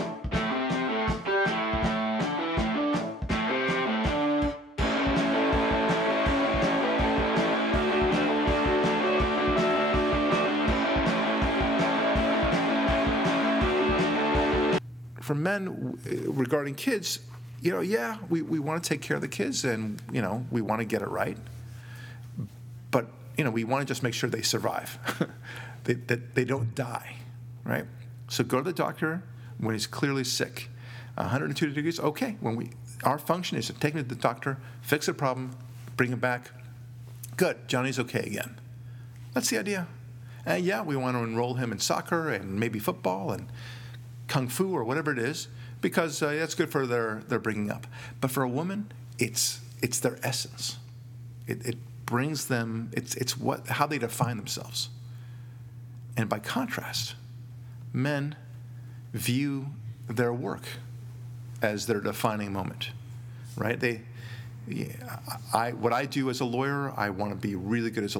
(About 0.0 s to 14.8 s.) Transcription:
Already playing: overdriven electric guitar A2
0.24 kick
0.32 overdriven electric guitar A2 A3, kick, snare, open hi-hat
0.50 overdriven electric guitar C3 C4
0.69 snare, open hi-hat
0.88 overdriven electric guitar A2 A3
1.08 muted overdriven electric guitar stroke, kick, snare, open hi-hat
1.26 overdriven electric guitar G3 G4
1.45 overdriven electric guitar A2 A3, snare, open hi-hat
1.73 kick
1.82 overdriven electric guitar A2 A3, kick, snare, open hi-hat
2.20 overdriven electric guitar D3 D4, snare, open hi-hat
2.39 overdriven electric guitar E3 E4
2.57 overdriven electric guitar A2 A3, kick, snare, open hi-hat
2.75 overdriven electric guitar D3 D4
2.93 overdriven electric guitar A2, snare, open hi-hat
3.22 kick
3.29 overdriven electric guitar A2 A3, kick, snare, open hi-hat
3.49 overdriven electric guitar C3 C4
3.68 snare, open hi-hat
3.86 overdriven electric guitar A2 A3
4.04 overdriven electric guitar D3 D4, kick, snare, open hi-hat
4.42 kick, crash
4.78 overdriven electric guitar A2 E3 A3 C#4 E4, kick, crash
4.95 overdriven electric guitar A2 E3 A3 C#4 E4
5.07 kick
5.14 overdriven electric guitar A2 E3 A3 C#4 E4, snare, open hi-hat
5.32 overdriven electric guitar A2 E3 A3 C#4 E4, transistor combo organ A4
5.51 overdriven electric guitar A2 E3 A3 C#4 E4, kick, open hi-hat
5.70 overdriven electric guitar A2 E3 A3 C#4 E4, kick
5.88 overdriven electric guitar A2 E3 A3 C#4 E4, snare, open hi-hat
6.06 overdriven electric guitar A2 E3 A3 C#4 E4, transistor combo organ C#5
6.24 overdriven electric guitar A2 E3 A3 C#4 E4, kick, open hi-hat
6.39 overdriven electric guitar A2, transistor combo organ C#5
6.43 overdriven electric guitar E3 A3 C#4 E4
6.54 kick
6.60 overdriven electric guitar A2 E3 A3 C#4 E4, snare, open hi-hat
6.80 overdriven electric guitar A2 E3 A3 C#4 E4, transistor combo organ B4
6.98 overdriven electric guitar A2 E3 A3 C#4 E4, kick, open hi-hat
7.03 transistor combo organ A4
7.16 overdriven electric guitar A2 E3 A3 C#4 E4, kick
7.34 overdriven electric guitar A2 E3 A3 C#4 E4, snare, open hi-hat
7.51 overdriven electric guitar A2 E3 A3 C#4 E4
7.72 overdriven electric guitar D3 A3 D4 F#4, kick, open hi-hat
7.89 overdriven electric guitar D3 A3 D4 F#4
8.01 kick
8.08 overdriven electric guitar D3 A3 D4 F#4, open hi-hat
8.12 snare
8.27 overdriven electric guitar D3 A3 D4 F#4, transistor combo organ A4
8.45 overdriven electric guitar D3 A3 D4 F#4, kick, open hi-hat
8.64 overdriven electric guitar D3 A3 D4 F#4, kick
8.83 overdriven electric guitar D3 A3 D4 F#4, snare, open hi-hat
9.00 overdriven electric guitar D3 A3 D4 F#4, transistor combo organ C#5
9.17 overdriven electric guitar D3 A3, transistor combo organ D5, kick, open hi-hat
9.21 overdriven electric guitar D4 F#4
9.37 overdriven electric guitar D3 A3 D4 F#4
9.47 kick
9.55 overdriven electric guitar D3 A3 D4 F#4, transistor combo organ E5, snare, open hi-hat
9.74 overdriven electric guitar D3 A3 D4 F#4
9.92 overdriven electric guitar D3 A3 D4 F#4, transistor combo organ D5, kick, open hi-hat
10.11 overdriven electric guitar D3 A3 D4 F#4, kick
10.30 overdriven electric guitar D3 A3 D4 F#4, snare, open hi-hat
10.46 overdriven electric guitar D3 A3 D4 F#4
10.65 overdriven electric guitar A2 E3 A3 C#4 E4, kick, crash
10.83 overdriven electric guitar A2 E3 A3 C#4 E4
10.96 kick
11.03 overdriven electric guitar A2 E3 A3 C#4 E4, snare, open hi-hat
11.23 overdriven electric guitar A2 E3 A3 C#4 E4
11.41 overdriven electric guitar A2 E3 A3 C#4 E4, kick, open hi-hat
11.59 overdriven electric guitar A2 E3 A3 C#4 E4, kick
11.78 overdriven electric guitar A2 E3 A3 C#4 E4, snare, open hi-hat
11.96 overdriven electric guitar A2 E3 A3 C#4
12.00 overdriven electric guitar E4
12.13 overdriven electric guitar A2 E3 A3 C#4 E4, kick, open hi-hat
12.32 overdriven electric guitar A2 E3 A3 C#4 E4
12.43 kick
12.49 overdriven electric guitar A2 E3 A3 C#4 E4, snare, open hi-hat
12.67 overdriven electric guitar A2 E3 A3 C#4 E4
12.85 overdriven electric guitar A2 E3 A3 C#4 E4, kick, open hi-hat
13.04 overdriven electric guitar A2 E3 A3 C#4 E4, kick
13.23 overdriven electric guitar A2 E3 A3 C#4 E4, snare, open hi-hat
13.41 overdriven electric guitar A2 E3 A3 C#4 E4
13.60 overdriven electric guitar D3 A3 D4 F#4, kick, open hi-hat
13.79 overdriven electric guitar D3 A3 D4 F#4
13.89 kick
13.97 overdriven electric guitar D3 A3 D4 F#4, snare, open hi-hat
14.15 overdriven electric guitar D3 A3 D4 F#4, transistor combo organ A4
14.33 overdriven electric guitar D3 A3 D4 F#4, kick, open hi-hat
14.51 overdriven electric guitar D3 A3 D4 F#4, kick
14.69 overdriven electric guitar D3 A3 D4 F#4, open hi-hat
14.73 snare

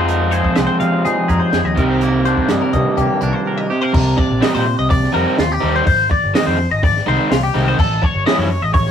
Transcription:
Already playing: fingered electric bass F2, overdriven electric guitar F3 G#3 C4 F4, clean electric guitar F3 C4 G#4
0.07 clean electric guitar D#4 A#4, closed hi-hat
0.31 clean electric guitar G#4 C5, closed hi-hat
0.44 kick
0.55 fingered electric bass C2, clean electric guitar C4 D#5, snare, closed hi-hat
0.67 clean electric guitar C5
0.80 clean electric guitar C3 F5, fingered electric bass F3, closed hi-hat
1.05 fingered electric bass F3, clean electric guitar D#4 G#4, closed hi-hat
1.28 fingered electric bass F2, clean electric guitar G#4 A#4, kick, closed hi-hat
1.40 clean electric guitar C5
1.53 fingered electric bass F2, clean electric guitar G#4, snare, closed hi-hat
1.65 fingered electric bass D#2, clean electric guitar D#5
1.75 fingered electric bass C2, overdriven electric guitar C3 D#3 G3 C4, clean electric guitar C3 A#4, kick, closed hi-hat
1.79 overdriven electric guitar G4
1.89 clean electric guitar C5
2.00 clean electric guitar A#3 A#4, closed hi-hat
2.25 clean electric guitar D4 C5, closed hi-hat
2.37 kick
2.49 fingered electric bass G2, clean electric guitar G3 D#5, snare, closed hi-hat
2.61 clean electric guitar A#4
2.73 clean electric guitar G2 D#5, fingered electric bass C3, kick, closed hi-hat
2.97 fingered electric bass C3, clean electric guitar A#3 G4, kick, closed hi-hat
3.21 fingered electric bass C2, clean electric guitar D4 A#4, closed hi-hat
3.33 clean electric guitar C5
3.47 clean electric guitar A#4
3.58 clean electric guitar D#5
3.70 clean electric guitar C3 G4
3.82 clean electric guitar A#4 C5
3.93 fingered electric bass C2, clean electric guitar A#4, muted overdriven electric guitar stroke, kick, crash
4.17 clean electric guitar D5, muted overdriven electric guitar stroke, kick
4.30 fingered electric bass A#1
4.41 overdriven electric guitar C3 G3 C4 D#4, clean electric guitar D#5, snare, open hi-hat
4.55 fingered electric bass A#2, clean electric guitar C5
4.65 muted overdriven electric guitar stroke
4.79 fingered electric bass C2, clean electric guitar D#5
4.89 clean electric guitar D5, muted overdriven electric guitar stroke, kick, open hi-hat
5.04 snare
5.12 fingered electric bass F2, overdriven electric guitar C3 G3 C4 D#4, clean electric guitar A#4
5.37 fingered electric bass D#2, clean electric guitar F4, muted overdriven electric guitar stroke, snare, open hi-hat
5.52 clean electric guitar G4
5.61 fingered electric bass D#2, overdriven electric guitar C3 G3 C4 D#4
5.76 clean electric guitar C5
5.86 fingered electric bass G#1, clean electric guitar C5, muted overdriven electric guitar stroke, kick, open hi-hat
6.10 clean electric guitar D5, muted overdriven electric guitar stroke, kick
6.23 fingered electric bass G1
6.34 overdriven electric guitar D#3 G#3 C4 D#4, clean electric guitar D#5, snare, open hi-hat
6.47 fingered electric bass F2, clean electric guitar C5
6.58 muted overdriven electric guitar stroke
6.71 fingered electric bass G#1, clean electric guitar D#5
6.83 clean electric guitar D5, muted overdriven electric guitar stroke, kick, open hi-hat
6.97 snare
7.06 fingered electric bass C2, overdriven electric guitar D#3 G#3 C4 D#4, clean electric guitar C5
7.30 fingered electric bass C2, clean electric guitar F4, muted overdriven electric guitar stroke, snare, open hi-hat
7.43 clean electric guitar G4
7.54 fingered electric bass C2, overdriven electric guitar D#3 G#3 C4 D#4
7.68 clean electric guitar C5
7.79 fingered electric bass A1, clean electric guitar A4, muted overdriven electric guitar stroke, kick, crash
8.02 clean electric guitar C#5, muted overdriven electric guitar stroke, kick
8.14 fingered electric bass G1
8.26 overdriven electric guitar E3 G3 C#4 E4, clean electric guitar D#5, snare, open hi-hat
8.38 fingered electric bass F#2, clean electric guitar C#5
8.50 muted overdriven electric guitar stroke
8.61 fingered electric bass A1, clean electric guitar D#5
8.74 clean electric guitar C#5, muted overdriven electric guitar stroke, kick, open hi-hat
8.86 snare

